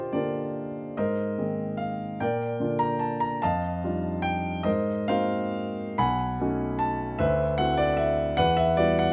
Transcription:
0.00 0.98 A#2 soft
0.00 0.13 D3 soft
0.00 0.13 A#3 soft
0.00 0.14 D4 soft
0.00 0.14 F4 medium
0.00 0.14 G4 medium
0.00 0.14 A#4 medium
0.00 0.12 C5 medium
0.00 0.13 D5 medium
0.00 0.97 D#5 medium
0.00 0.98 F5 medium
0.00 0.97 G5 medium
0.13 0.92 D3 soft
0.13 0.92 A#3 soft
0.13 0.92 D4 soft
0.13 0.92 F4 soft
0.13 0.92 G4 soft
0.13 0.93 A#4 soft
0.13 0.96 D5 medium
0.97 1.37 G#2 soft
0.97 1.76 A#4 medium
0.97 1.76 C5 medium
0.97 1.79 D#5 medium
1.38 2.16 D#3 soft
1.38 2.16 A#3 soft
1.38 2.16 C4 soft
1.38 2.16 G#4 soft
1.77 2.19 F5 medium
2.20 2.59 A#2 soft
2.20 2.77 A#4 medium
2.20 2.77 D5 medium
2.20 2.81 G5 medium
2.60 3.39 D3 soft
2.60 3.39 A#3 soft
2.60 3.39 D4 soft
2.60 3.39 F4 soft
2.79 3.00 A#5 medium
2.99 3.21 A5 medium
3.20 3.42 A#5 medium
3.42 3.83 F2 medium
3.42 4.21 D#5 medium
3.42 4.21 F5 medium
3.42 4.24 A5 medium
3.84 4.61 G3 soft
3.84 4.61 D4 soft
3.84 4.61 D#4 soft
3.84 4.61 F4 soft
4.22 4.64 G5 medium
4.63 5.07 G#2 medium
4.63 5.05 A#4 medium
4.63 5.06 C5 medium
4.63 5.08 D#5 medium
5.08 5.95 A#3 soft
5.08 5.95 C4 soft
5.08 5.95 D#4 soft
5.08 5.95 F#4 soft
5.08 5.95 A#4 medium
5.08 5.95 C5 medium
5.08 5.98 F5 medium
5.98 6.39 B1 medium
5.98 6.76 F#5 medium
5.98 6.76 G#5 medium
5.98 6.80 B5 loud
6.40 7.16 A3 soft
6.40 7.16 C#4 soft
6.40 7.16 D#4 soft
6.40 7.17 F#4 medium
6.79 7.19 A5 medium
7.19 7.58 D2 medium
7.19 7.56 B4 medium
7.19 7.56 C5 medium
7.19 7.58 E5 medium
7.58 8.34 A3 soft
7.58 8.34 C4 soft
7.58 8.34 E4 soft
7.58 8.34 F#4 soft
7.58 7.78 F#5 medium
7.77 7.98 D5 loud
7.97 8.37 E5 medium
8.37 8.77 E2 medium
8.37 8.57 B4 medium
8.37 8.58 F#5 loud
8.57 8.77 E5 medium
8.77 9.12 G3 soft
8.77 9.12 B3 soft
8.77 9.12 E4 soft
8.77 9.12 F#4 soft
8.77 8.98 D5 loud
8.99 9.12 F#5 medium

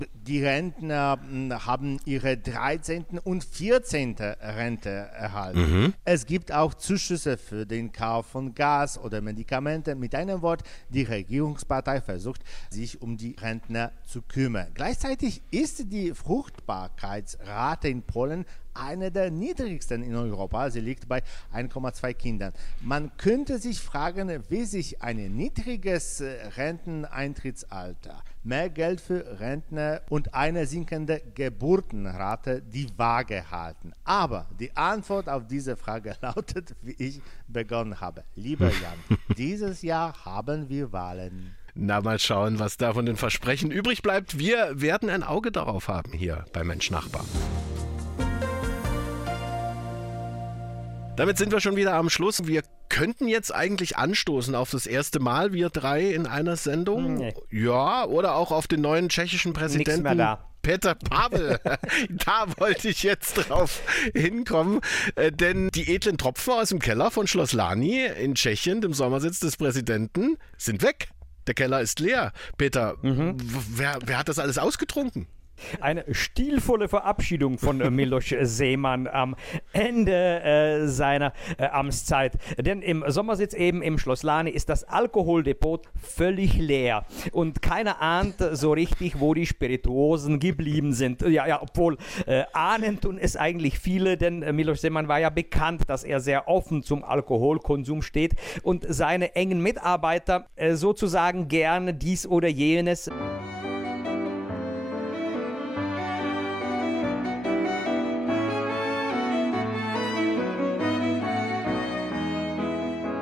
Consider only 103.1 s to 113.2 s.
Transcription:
103.10 103.23 D2 soft
103.10 103.20 C4 medium
103.10 103.24 F#4 soft
103.10 103.24 A4 soft
103.10 103.20 D5 soft
103.19 103.63 G2 soft
103.19 103.39 D4 medium
103.19 103.40 D5 soft
103.40 103.64 F#4 medium
103.40 103.65 F#5 soft
103.62 104.03 B3 soft
103.62 104.04 B3 soft
103.62 104.03 D4 soft
103.62 103.85 G4 medium
103.62 104.03 G4 soft
103.62 103.83 G5 soft
103.83 104.04 F#4 medium
103.83 103.92 F#5 soft
104.05 104.51 G3 soft
104.05 104.45 B3 soft
104.05 104.45 D4 soft
104.05 104.28 E4 medium
104.05 104.46 G4 soft
104.05 104.13 E5 medium
104.26 104.50 D4 medium
104.26 104.34 D5 soft
104.47 104.90 F#2 soft
104.47 104.91 A3 soft
104.47 105.14 C4 medium
104.47 105.14 C5 soft
104.92 105.36 A3 soft
104.92 105.31 A3 soft
104.92 105.31 D4 soft
104.92 105.31 A4 soft
105.13 105.36 E4 medium
105.13 105.36 E5 soft
105.34 105.73 A3 soft
105.34 105.56 B3 medium
105.34 106.59 D4 medium
105.34 105.73 D4 soft
105.34 105.73 A4 soft
105.34 105.55 B4 soft
105.55 105.75 C4 soft
105.55 105.79 C5 soft
105.76 106.17 G2 soft
105.76 105.84 D4 medium
105.76 105.99 D5 medium
105.97 106.20 F#4 medium
105.97 106.20 F#5 medium
106.18 106.57 B3 soft
106.18 106.58 D4 soft
106.18 106.62 G4 medium
106.18 106.58 G4 soft
106.18 106.63 G5 medium
106.60 107.43 B3 medium
106.60 106.99 B3 soft
106.60 106.99 D4 soft
106.60 106.83 F#4 medium
106.60 106.99 G4 soft
106.60 106.84 F#5 medium
106.81 107.04 E4 medium
106.81 107.03 E5 medium
107.02 107.43 B1 medium
107.02 107.24 D4 medium
107.02 107.11 D5 medium
107.24 107.32 F#4 medium
107.24 107.32 F#5 medium
107.44 107.85 G3 soft
107.44 107.82 B3 soft
107.44 107.82 D4 soft
107.44 107.67 E4 medium
107.44 107.83 G4 soft
107.44 107.52 E5 medium
107.65 107.87 F#4 medium
107.65 107.87 F#5 medium
107.86 108.29 B3 medium
107.86 108.24 B3 soft
107.86 108.24 D4 soft
107.86 108.07 E4 medium
107.86 108.25 G4 soft
107.86 108.07 E5 medium
108.27 108.69 A2 medium
108.27 109.13 C#4 medium
108.27 108.49 E4 medium
108.27 108.48 E5 medium
108.48 108.71 G#4 medium
108.48 108.58 G#5 medium
108.69 109.08 C#4 soft
108.69 109.08 E4 soft
108.69 109.12 A4 medium
108.69 109.09 A4 soft
108.69 109.12 A5 medium
109.11 109.53 B3 medium
109.11 109.50 C#4 soft
109.11 109.50 E4 soft
109.11 109.34 F#4 medium
109.11 109.50 A4 soft
109.11 109.31 F#5 medium
109.31 109.52 E4 medium
109.31 109.52 E5 medium
109.52 109.94 A2 medium
109.52 110.39 A3 medium
109.52 109.60 F#4 medium
109.52 109.60 F#5 medium
109.73 109.95 A4 medium
109.73 109.97 A5 medium
109.94 110.33 B3 soft
109.94 110.33 D#4 soft
109.94 110.14 B4 medium
109.94 110.33 B4 soft
109.94 110.18 B5 medium
110.15 110.36 E4 medium
110.15 110.39 E5 medium
110.36 110.82 F#3 medium
110.36 110.44 B3 medium
110.36 110.76 B3 soft
110.36 110.76 D#4 soft
110.36 110.58 B4 medium
110.36 110.77 B4 soft
110.58 110.66 C#4 medium
110.58 110.80 C#5 medium
110.79 111.21 G#2 medium
110.79 111.19 B3 soft
110.79 111.22 B3 medium
110.79 111.00 D#4 medium
110.79 111.19 E4 soft
110.79 111.19 B4 soft
110.79 111.01 D#5 medium
111.01 111.09 E4 medium
111.01 111.22 E5 medium
111.22 111.65 A2 medium
111.22 111.65 A3 medium
111.22 111.63 A3 soft
111.22 111.63 C#4 soft
111.22 111.66 F#4 medium
111.22 111.63 F#4 soft
111.22 111.65 F#5 medium
111.65 112.10 B1 medium
111.65 112.11 F#3 medium
111.65 112.08 A3 soft
111.65 112.08 B3 soft
111.65 112.11 D#4 medium
111.65 112.08 F#4 soft
111.65 112.11 D#5 medium
112.11 112.57 E2 medium
112.11 112.53 G#3 medium
112.11 112.60 D#4 medium
112.11 112.58 D#5 medium
112.57 112.65 G#3 soft
112.57 113.00 G#3 soft
112.57 113.00 B3 soft
112.57 113.04 E4 medium
112.57 113.00 G#4 soft
112.57 113.04 E5 medium
112.81 112.89 B3 medium
113.03 113.22 G#3 soft
113.03 113.22 B3 soft
113.03 113.22 C#4 medium
113.03 113.22 G#4 soft

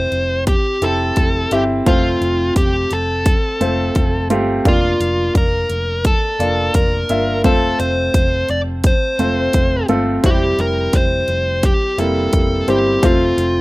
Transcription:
0.00 0.18 C4 medium
0.00 0.18 E4 medium
0.00 0.18 G4 medium
0.00 0.43 C5 medium
0.00 0.18 E5 medium
0.12 0.55 F1 medium
0.12 closed hi-hat soft
0.47 0.84 G4 medium
0.47 kick medium
0.47 closed hi-hat medium
0.82 1.10 F1 medium
0.82 1.37 C4 medium
0.82 1.37 E4 soft
0.82 1.37 G4 medium
0.82 1.37 A4 medium
0.82 1.55 A4 medium
0.82 closed hi-hat medium
1.16 1.45 F1 medium
1.16 kick medium
1.16 closed hi-hat medium
1.51 1.80 G1 medium
1.51 1.79 C4 medium
1.51 1.79 E4 medium
1.51 1.79 G4 medium
1.51 1.62 G4 medium
1.51 1.80 E5 medium
1.51 closed hi-hat medium
1.86 2.15 F1 medium
1.86 2.97 A3 medium
1.86 2.97 C4 medium
1.86 2.97 F4 medium
1.86 2.53 F4 medium
1.86 2.97 C5 medium
1.86 kick loud
1.86 closed hi-hat medium
2.21 2.50 F1 medium
2.21 closed hi-hat medium
2.56 2.85 F1 medium
2.56 2.93 G4 medium
2.56 kick medium
2.56 closed hi-hat medium
2.91 3.34 F1 medium
2.91 4.28 A4 medium
2.91 closed hi-hat soft
3.26 kick loud
3.26 closed hi-hat medium
3.60 3.89 F1 medium
3.60 4.16 A3 medium
3.60 4.16 C4 medium
3.60 4.16 F4 soft
3.60 4.16 C5 medium
3.60 closed hi-hat medium
3.95 4.30 F1 medium
3.95 kick medium
3.95 closed hi-hat medium
4.30 4.59 G1 medium
4.30 4.58 A3 medium
4.30 4.58 C4 medium
4.30 4.58 F4 medium
4.30 4.58 G4 medium
4.30 closed hi-hat medium
4.65 4.94 F1 medium
4.65 5.76 A#3 medium
4.65 5.76 D4 medium
4.65 5.76 F4 medium
4.65 5.33 F4 medium
4.65 5.76 D5 medium
4.65 kick medium
4.65 closed hi-hat medium
5.00 5.29 F1 medium
5.00 closed hi-hat medium
5.35 5.64 F1 medium
5.35 6.06 A#4 medium
5.35 kick medium
5.35 closed hi-hat medium
5.70 6.13 F1 medium
5.70 closed hi-hat soft
6.05 6.75 A4 medium
6.05 kick loud
6.05 closed hi-hat medium
6.39 6.68 F1 medium
6.39 6.95 A#3 medium
6.39 6.95 D4 soft
6.39 6.95 F4 medium
6.39 6.95 D5 medium
6.39 closed hi-hat medium
6.74 7.03 F1 medium
6.74 7.41 A#4 medium
6.74 kick medium
6.74 closed hi-hat medium
7.09 7.44 G1 medium
7.09 7.37 A#3 medium
7.09 7.37 D4 medium
7.09 7.37 F4 medium
7.09 7.38 E5 medium
7.09 closed hi-hat medium
7.44 7.73 F1 medium
7.44 8.55 A3 medium
7.44 8.55 C4 medium
7.44 8.55 F4 medium
7.44 7.80 A4 medium
7.44 8.55 C5 medium
7.44 kick medium
7.44 closed hi-hat medium
7.80 8.08 F1 medium
7.80 8.50 C5 medium
7.80 closed hi-hat medium
8.14 8.43 F1 medium
8.14 kick medium
8.14 closed hi-hat medium
8.49 8.92 F1 medium
8.49 8.60 D5 medium
8.49 closed hi-hat medium
8.84 9.86 C5 medium
8.84 kick loud
8.84 closed hi-hat medium
9.19 9.48 F1 medium
9.19 9.74 A3 medium
9.19 9.74 C4 soft
9.19 9.74 F4 soft
9.19 9.75 C5 medium
9.19 closed hi-hat medium
9.53 9.83 F1 medium
9.53 kick medium
9.53 closed hi-hat medium
9.89 10.18 G1 medium
9.89 10.16 A3 medium
9.89 10.16 C4 medium
9.89 10.17 F4 medium
9.89 10.17 A4 medium
9.89 closed hi-hat medium
10.24 10.52 F1 medium
10.24 11.34 G3 medium
10.24 11.34 C4 medium
10.24 11.34 E4 medium
10.24 10.61 G4 medium
10.24 11.34 C5 medium
10.24 kick loud
10.24 closed hi-hat medium
10.58 10.87 F1 medium
10.58 10.96 A#4 medium
10.58 closed hi-hat medium
10.93 11.22 F1 medium
10.93 11.66 C5 medium
10.93 kick medium
10.93 closed hi-hat medium
11.28 11.71 F1 medium
11.28 closed hi-hat medium
11.63 12.00 G4 medium
11.63 kick loud
11.63 closed hi-hat medium
11.98 12.27 F1 medium
11.98 12.53 G3 medium
11.98 12.54 A#3 medium
11.98 12.53 C4 soft
11.98 12.53 E4 medium
11.98 12.69 A4 medium
11.98 closed hi-hat medium
12.33 12.62 F1 medium
12.33 kick medium
12.33 closed hi-hat medium
12.68 12.96 G1 medium
12.68 12.95 G3 medium
12.68 12.95 C4 medium
12.68 12.96 E4 medium
12.68 13.05 G4 medium
12.68 12.96 C5 medium
12.68 closed hi-hat medium
13.03 13.31 F1 medium
13.03 13.61 A3 medium
13.03 13.61 C4 medium
13.03 13.61 F4 medium
13.03 13.61 C5 medium
13.03 kick medium
13.03 closed hi-hat medium
13.37 13.61 F1 medium
13.37 closed hi-hat medium

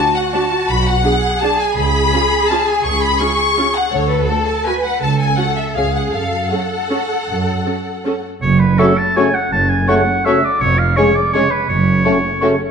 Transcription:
0.00 1.04 F#4 medium
0.00 0.15 A5 medium
0.15 0.23 F#5 medium
0.15 0.34 F#5 medium
0.33 0.41 D4 medium
0.33 0.41 F#4 medium
0.33 0.69 A5 medium
0.33 0.68 A5 medium
0.68 0.98 B1 medium
0.68 0.86 B5 medium
0.85 1.40 F#5 medium
0.85 1.42 F#5 medium
1.04 1.12 D4 soft
1.04 3.93 G#4 medium
1.04 1.12 G#4 medium
1.41 1.50 D4 medium
1.41 1.50 G#4 medium
1.41 1.59 A5 medium
1.41 1.60 A5 medium
1.59 1.76 G#5 medium
1.59 1.77 G#5 medium
1.77 2.06 C#2 medium
1.77 2.50 B5 medium
1.77 2.49 B5 loud
2.13 2.21 C#4 soft
2.13 2.21 F4 medium
2.50 2.59 C#4 medium
2.50 2.58 F4 medium
2.50 2.68 A5 medium
2.68 2.85 G#5 medium
2.84 3.14 C#2 medium
2.84 3.02 C#6 medium
3.02 3.20 B5 medium
3.02 3.21 B5 medium
3.20 3.28 C#4 soft
3.20 3.28 F4 medium
3.20 3.76 C#6 medium
3.57 3.65 C#4 medium
3.57 3.65 F4 medium
3.76 3.93 F#5 medium
3.93 4.23 D2 medium
3.93 4.65 A4 medium
3.93 4.10 C#5 medium
3.93 4.11 C#5 medium
4.10 4.29 B4 medium
4.28 4.37 A3 soft
4.28 4.37 F#4 soft
4.28 4.47 A4 medium
4.28 4.48 A4 medium
4.47 4.66 A5 medium
4.65 4.74 A3 medium
4.65 4.74 F#4 medium
4.65 5.01 B4 medium
4.65 4.84 G#5 medium
4.65 4.73 G#5 medium
4.84 5.01 F#5 medium
5.01 5.31 C#2 medium
5.01 5.36 A4 medium
5.01 5.09 A5 medium
5.01 5.19 A5 medium
5.19 5.37 G#5 medium
5.36 5.46 C#4 soft
5.36 5.46 F#4 soft
5.36 5.75 A4 medium
5.36 5.56 F#5 medium
5.36 5.57 F#5 medium
5.56 5.64 E5 medium
5.56 5.76 E5 medium
5.75 6.07 C#2 medium
5.75 5.84 C#4 soft
5.75 6.13 G#4 medium
5.75 5.84 G#4 medium
5.75 5.95 F5 medium
5.94 6.13 F#5 medium
5.94 6.02 F#5 medium
6.12 6.44 F#2 medium
6.12 8.24 A4 medium
6.12 6.51 F5 medium
6.51 6.60 C#4 soft
6.51 6.59 A4 soft
6.51 8.24 F#5 medium
6.51 8.25 F#5 medium
6.90 6.98 C#4 medium
6.90 6.98 A4 medium
7.29 7.60 F#2 medium
7.66 7.74 C#4 soft
7.66 7.74 A4 soft
8.06 8.14 C#4 medium
8.06 8.14 A4 medium
8.42 8.73 F#1 medium
8.42 8.72 F#2 medium
8.42 8.61 C#5 medium
8.60 8.80 B4 medium
8.78 8.93 C#3 medium
8.78 8.92 A3 medium
8.78 8.93 C#4 medium
8.78 8.88 C#4 soft
8.78 8.86 F#4 medium
8.78 8.93 F#4 medium
8.78 8.99 A4 medium
8.78 8.87 A4 medium
8.78 8.93 C#5 medium
8.78 8.86 C#6 medium
8.98 9.18 A5 medium
9.16 9.30 C#3 medium
9.16 9.30 A3 soft
9.16 9.30 A3 medium
9.16 9.30 C#4 medium
9.16 9.25 C#4 medium
9.16 9.25 F#4 soft
9.16 9.30 F#4 medium
9.16 9.26 A4 medium
9.16 9.30 C#5 medium
9.16 9.36 G#5 medium
9.16 9.23 C#6 medium
9.34 9.51 F#5 medium
9.52 9.82 F#1 medium
9.52 9.82 F#2 medium
9.52 9.71 A5 medium
9.69 9.88 G#5 medium
9.88 10.03 C#3 medium
9.88 10.02 A3 medium
9.88 9.97 C#4 medium
9.88 10.02 C#4 medium
9.88 9.97 F#4 medium
9.88 10.03 F#4 medium
9.88 9.97 A4 medium
9.88 10.02 C#5 medium
9.88 10.26 F#5 medium
9.88 9.95 C#6 medium
10.25 10.40 C#3 medium
10.25 10.39 A3 soft
10.25 10.40 A3 medium
10.25 10.34 C#4 medium
10.25 10.39 C#4 medium
10.25 10.35 F#4 medium
10.25 10.40 F#4 medium
10.25 10.34 A4 soft
10.25 10.39 C#5 medium
10.25 10.46 E5 medium
10.25 10.32 C#6 medium
10.44 10.62 D5 medium
10.61 10.91 F1 medium
10.61 10.91 F2 medium
10.61 10.80 C#5 medium
10.78 10.98 F5 medium
10.96 11.11 C#3 medium
10.96 11.11 G#3 medium
10.96 11.05 C#4 medium
10.96 11.11 C#4 medium
10.96 11.05 G#4 medium
10.96 11.11 G#4 soft
10.96 11.06 G#4 medium
10.96 11.17 C#5 medium
10.96 11.10 C#5 medium
10.96 11.03 C#6 medium
11.15 11.35 D5 medium
11.33 11.47 C#3 medium
11.33 11.47 G#3 medium
11.33 11.42 C#4 medium
11.33 11.48 C#4 medium
11.33 11.42 G#4 medium
11.33 11.42 G#4 soft
11.33 11.47 G#4 medium
11.33 11.52 C#5 medium
11.33 11.47 C#5 medium
11.33 11.40 C#6 medium
11.51 11.68 B4 medium
11.69 11.99 F#1 medium
11.69 11.99 F#2 medium
11.69 12.58 C#5 medium
12.04 12.19 C#3 medium
12.04 12.19 A3 medium
12.04 12.13 C#4 soft
12.04 12.18 C#4 medium
12.04 12.13 F#4 medium
12.04 12.19 F#4 medium
12.04 12.13 A4 medium
12.04 12.18 C#5 medium
12.04 12.11 C#6 medium
12.41 12.55 C#3 medium
12.41 12.55 A3 medium
12.41 12.54 C#4 medium
12.41 12.50 C#4 medium
12.41 12.54 F#4 medium
12.41 12.50 F#4 soft
12.41 12.50 A4 medium
12.41 12.54 C#5 medium
12.41 12.47 C#6 medium

